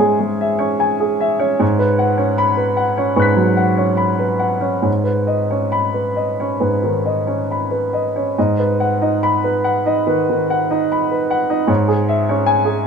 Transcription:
Already playing: G#2 C#4 C#5 E5 G#5
0.00 G#3 G#4
0.20 G#3
0.41 E5
0.59 C#4 C#5
0.80 G#5
1.00 G#4
1.21 E5
1.39 C#4 C#5
1.59 G#2 C#5
1.79 B4
1.99 F#5
2.17 C#4 C#5
2.38 B5
2.57 B4
2.77 F#5
2.97 C#4 C#5
3.16 G#2 B4 C#6 F#6
3.22 B6
3.36 F#3
3.57 F#5
3.77 C#4 C#5
3.97 B5
4.19 B4
4.39 F#5
4.61 C#4 C#5
4.82 G#2 C#5
5.04 B4
5.27 D#5
5.50 C#4 C#5
5.72 B5
5.94 B4
6.16 D#5
6.40 C#4 C#5
6.60 G#2 B4
6.84 D#3
7.06 D#5
7.27 C#4 C#5
7.51 B5
7.71 B4
7.93 D#5
8.16 C#4 C#5
8.38 G#2 D#5
8.59 B4
8.80 F#5
9.01 D#4 D#5
9.23 B5
9.44 B4
9.64 F#5
9.86 D#4 D#5
10.07 D#3 B4
10.29 D#3
10.50 F#5
10.70 D#4 D#5
10.92 B5
11.11 B4
11.31 F#5
11.50 D#4 D#5
11.67 G#2 C#5
11.88 G#4
12.08 E5
12.29 C#4 C#5
12.46 G#5
12.65 G#4

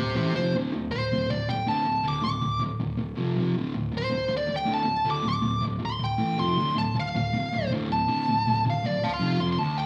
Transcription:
Already playing: D2 A2 G4
0.00 C5
0.15 A2 E3 A3 G4 C5
0.34 F2 C3 F3 C5
0.54 D2 A2 D3
0.72 D2 A2
0.91 D2 A2 C5
1.12 D2 A2
1.30 D2 A2 D5
1.48 D2 A2 G5
1.66 D2 A2 D3 A5
1.85 D2 A2
2.03 D2 A2 D3
2.08 D6
2.21 D2 A2 D6
2.41 D2 A2
2.60 D2 A2
2.80 D2 A2
2.97 D2 A2
3.15 F2 C3 F3
3.37 F2 C3 F3
3.56 D2 A2 D3
3.74 D2 A2
3.92 D2 A2
3.98 C5
4.10 D2 A2
4.28 D2 A2
4.37 D5
4.47 D2 A2
4.56 G5
4.65 D2 A2 D3
4.74 A5
4.83 D2 A2
5.05 D2 A2 D3
5.10 D6
5.23 D2 A2
5.29 D6
5.42 D2 A2
5.61 D2 A2
5.79 D2 A2
5.85 C6
5.99 D2 A2
6.04 G5
6.18 A2 E3 A3
6.38 F2 C3 F3 C6
6.56 D2 A2 D3
6.75 D2 A2 A5
6.95 D2 A2
7.00 F5
7.15 D2 A2
7.33 D2 A2
7.53 D2 A2
7.71 D2 A2 D3
7.90 D2 A2 A5
8.08 D2 A2 D3
8.28 D2 A2
8.47 D2 A2
8.65 D2 A2
8.70 F5
8.84 D2 A2 D5
9.03 D2 A2 F5 A5
9.14 C6
9.19 F2 C3 F3
9.39 F2 C3 F3
9.53 C6
9.58 D2 A5
9.77 G5

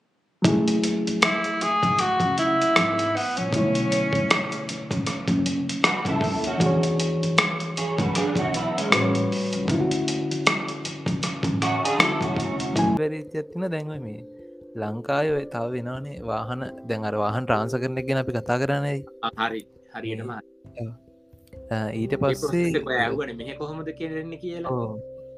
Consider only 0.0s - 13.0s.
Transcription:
0.42 F#1 F#3 E4, kick, closed hi-hat
0.48 A3 G#4
0.68 closed hi-hat
0.84 closed hi-hat
1.07 muted upright bass stroke, closed hi-hat
1.22 E4, cross-stick, closed hi-hat
1.44 closed hi-hat
1.61 G#4, muted upright bass stroke, closed hi-hat
1.83 G#1, kick, closed hi-hat
1.99 F#4, muted upright bass stroke, cross-stick, closed hi-hat
2.20 C#2, kick, closed hi-hat
2.38 E4, closed hi-hat
2.62 closed hi-hat
2.76 G#1, cross-stick, closed hi-hat
2.99 closed hi-hat
3.16 B3, open hi-hat
3.37 A#1 C#4, closed hi-hat
3.50 B1 B2 A3, kick
3.54 D3 E4, closed hi-hat
3.58 C#5
3.75 closed hi-hat
3.92 closed hi-hat
4.13 muted upright bass stroke, kick, closed hi-hat
4.30 cross-stick, closed hi-hat
4.52 closed hi-hat
4.69 muted upright bass stroke, closed hi-hat
4.91 A1, kick, closed hi-hat
5.06 muted upright bass stroke, cross-stick, closed hi-hat
5.28 F#1, kick, closed hi-hat
5.46 closed hi-hat
5.69 closed hi-hat
5.84 F#4 B4, cross-stick, closed hi-hat
6.05 C#2 E4 A4, kick, closed hi-hat
6.21 D#2, kick, open hi-hat
6.44 C#4 F#4, closed hi-hat
6.57 E2 E3 D4, kick, closed hi-hat
6.62 F#4 G#4
6.66 C#5
6.83 closed hi-hat
7.00 closed hi-hat
7.23 muted upright bass stroke, closed hi-hat
7.38 cross-stick, closed hi-hat
7.60 closed hi-hat
7.77 G#4 C#5, muted upright bass stroke, closed hi-hat
7.98 F#2 F#4 B4, kick, closed hi-hat
8.15 D4 G#4, muted upright bass stroke, cross-stick, closed hi-hat
8.35 B1 F#4, kick, closed hi-hat
8.40 C#4
8.54 B3 E4, closed hi-hat
8.78 G#3 C#4, closed hi-hat
8.90 A1 A2 G3 F#4 B4, cross-stick, closed hi-hat
8.95 C5
9.01 C#5
9.15 closed hi-hat
9.32 open hi-hat
9.53 C#2, closed hi-hat
9.65 D2 D3 C#4, kick
9.69 E4, closed hi-hat
9.74 F4
9.81 F#4
9.91 closed hi-hat
10.08 closed hi-hat
10.31 muted upright bass stroke, closed hi-hat
10.47 cross-stick, closed hi-hat
10.68 closed hi-hat
10.85 muted upright bass stroke, closed hi-hat
11.06 C#2, kick, closed hi-hat
11.23 muted upright bass stroke, cross-stick, closed hi-hat
11.43 A1, kick, closed hi-hat
11.62 C#4 F#4, cross-stick, closed hi-hat
11.84 D4 G#4, closed hi-hat
11.98 D3 C#4 E4 A4, cross-stick, closed hi-hat
12.03 F#4
12.21 E2 C#4 F#4, kick, closed hi-hat
12.36 F1, kick, closed hi-hat
12.60 closed hi-hat
12.73 F#1 F#3 E4, kick, closed hi-hat
12.79 A3 G#5

